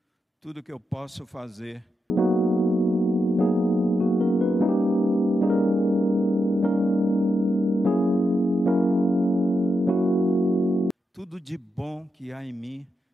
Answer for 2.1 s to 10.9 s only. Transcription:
Already playing: F#3 A#3 B3 D#4 G#4
2.17 F#3 A#3 B3 D#4 F#4
3.39 F#3 A#3 B3 D#4 G#4
4.00 A#3 F#4
4.21 C#4 A#4
4.41 D#4 B4
4.60 G3 A#3 C#4 D#4 E4
4.69 G4
5.41 G3 A#3 C#4 D#4 G#4
5.50 A#4
6.63 G3 A#3 C#4 D#4 A#4
7.85 F#3 A#3 C#4 E4 G#4
8.66 F#3 A#3 C#4 E4 A#4
9.87 F#3 A#3 C#4 E4 F#4

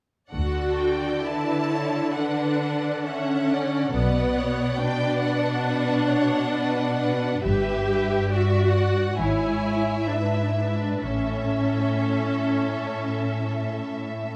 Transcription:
0.32 D2 D3 F#4 A4 D5 F#5
0.79 G5
1.25 E4 B4 A5
1.72 C#5
2.15 D4 B4 D5 F#5
3.05 C#4 A4 E5 F#5
3.52 D5
3.94 B1 B2 B3 B4 D5 F#5
4.39 C#5
4.80 D4 B4 D5 G5
5.22 F#5
5.65 B4
6.10 C#5
6.52 B4 D5
7.00 B4
7.42 G1 G2 G4 B4 E5
7.90 B4
8.32 F#4 D5 E5
8.73 F#5
9.17 G#1 G#2 E4 C#5 E5 G#5
10.06 D4 B4 E5
10.18 E4
10.26 D4
10.35 E4
10.43 D4
10.51 E4 B4
10.59 D4
10.67 E4
10.76 D4
11.01 A1 A2 C#4 A4 E5

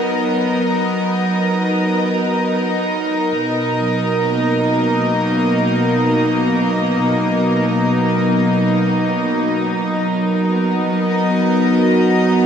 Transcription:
Already playing: F#3 B3 D#4 A#4 D#5
3.39 B2
3.77 F#3
4.26 A#3
10.00 B3 F#4
10.23 A#4
10.51 B3
11.01 D#5

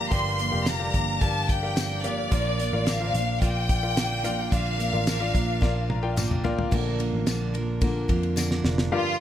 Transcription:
Already playing: F3 A#3 D4 G4 A#4 D5 F5 G5
0.10 G1 G2 D3 F3 A#3 D4 G4 A#4 D5 G5 C6, kick, closed hi-hat
0.38 F3 A#3 D4 A#4, closed hi-hat
0.52 F1 G4 A#4 D5 F5
0.66 G2 D3 F3 A#3 D4 A#4 A#5, snare, closed hi-hat, tambourine
0.79 G4 A#4 D5 F5
0.93 G1 F3 A#3 D4 A#4, kick, closed hi-hat
1.21 G1 F3 A#3 D4 G4 A#4 D5 F5 A5, kick, closed hi-hat
1.49 G5, kick, closed hi-hat
1.63 G4 A#4 D5 F5
1.76 G2 D3 F3 A#3 D4 A#4, snare, closed hi-hat, tambourine
2.04 F3 A#3 D4 G4 A#4 D5 F5, snare, closed hi-hat
2.31 A#1 A#2 D3 F3 A#3 D4 F4 A#4 D5 F5, kick, closed hi-hat
2.59 F3 A#3 D4 A#4, closed hi-hat
2.73 A1 F4 A#4 D5 F5
2.86 A#2 D3 F3 A#3 D4 A#4 F5, snare, closed hi-hat, tambourine
3.00 F4 A#4 C5 F5
3.07 D5
3.14 A#1 F3 A#3 D4 A#4, closed hi-hat
3.41 A#1 F3 A#3 D4 F4 A#4 D5 F5 G5, kick, closed hi-hat
3.69 kick, closed hi-hat
3.83 F4 A#4 D5 F5
3.96 A#2 D3 F3 A#3 D4 A#4, snare, closed hi-hat, tambourine
4.24 F3 A#3 D4 F4 A#4 D5 F5, closed hi-hat
4.52 A#1 A#2 D3 F3 A#3 D4 F4 A#4 D5 F5, kick, closed hi-hat
4.79 F3 A#3 D4 A#4, closed hi-hat
4.93 A1 F4 A#4 D5 F5
5.07 A#2 D3 F3 A#3 D4 A#4, snare, closed hi-hat, tambourine
5.20 F4 A#4 D5 F5
5.33 A#1 F3 A#3 D4 A#4, kick, closed hi-hat
5.61 A#1 F3 A#3 D4 F4 A#4 D5 F5, kick, snare
5.89 A#5, high tom
6.03 F4 A#4 D5 G5
6.16 A#2 D3 F3 A#3 D4 A#4 F5, mid tom, tambourine
6.31 mid tom
6.44 F3 A#3 D4 F4 A#4 D5 F5, floor tom
6.59 floor tom
6.71 A#1 A#2 D3 F3 A#3 D4 A#4, kick, crash
6.99 F3 A#3 D4 A#4, ride
7.13 A1
7.26 A#1 A#2 D3 F3 A#3 D4 A#4, snare, ride, tambourine
7.54 F3 A#3 D4 A#4, ride
7.81 D3 F3 A#3 D4 A#4, kick, ride
8.08 F2 F3 A#3 D4 A#4, kick, ride
8.23 ride
8.36 A#2 D3 F3 A#3 D4 A#4, snare, tambourine
8.51 snare
8.64 F1, snare
8.78 snare
8.92 G2 F4 G4 A#4 D5 F5

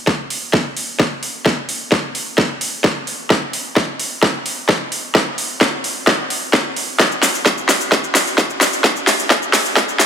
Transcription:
0.07 kick, snare
0.30 open hi-hat
0.53 kick, snare
0.77 open hi-hat
1.00 kick, snare
1.23 open hi-hat
1.46 kick, snare
1.69 open hi-hat
1.92 kick, snare
2.15 open hi-hat
2.38 kick, snare
2.61 open hi-hat
2.84 kick, snare
3.07 open hi-hat
3.30 kick, snare
3.53 open hi-hat
3.76 kick, snare
4.00 open hi-hat
4.23 kick, snare
4.46 open hi-hat
4.69 kick, snare
4.92 open hi-hat
5.15 kick, snare
5.38 open hi-hat
5.61 kick, snare
5.84 open hi-hat
6.07 kick, snare
6.30 open hi-hat
6.53 kick, snare
6.76 open hi-hat
7.00 kick, snare, shaker
7.12 shaker
7.23 snare, open hi-hat, shaker
7.35 shaker
7.46 kick, snare, shaker
7.58 shaker
7.69 snare, open hi-hat, shaker
7.81 shaker
7.92 kick, snare, shaker
8.04 shaker
8.15 snare, open hi-hat, shaker
8.27 shaker
8.38 kick, snare, shaker
8.50 shaker
8.61 snare, open hi-hat, shaker
8.73 shaker
8.84 kick, snare, shaker
8.96 shaker
9.07 snare, open hi-hat, shaker
9.19 shaker
9.30 kick, snare, shaker
9.42 shaker
9.53 snare, open hi-hat, shaker
9.65 shaker
9.76 kick, snare, shaker
9.89 shaker
10.00 snare, open hi-hat, shaker

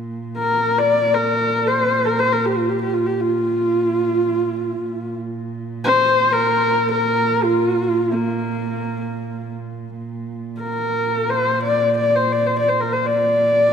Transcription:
Already playing: A#2
0.38 A#4
0.78 D5
1.14 A#4
1.67 C5
2.05 A#4
2.19 C5
2.32 A#4
2.46 G4
2.57 F4
2.69 G4
2.81 G4
2.93 F4
3.06 G4
3.21 F4
4.85 A#2
5.84 C5
6.32 A#4
6.92 A#4
7.44 F4
8.12 A#3
9.98 A#2
10.61 A#4
11.30 C5
11.64 D5
11.98 D5
12.16 C5
12.32 D5
12.46 C5
12.59 D5
12.69 C5
12.80 A#4
12.92 C5
13.06 D5

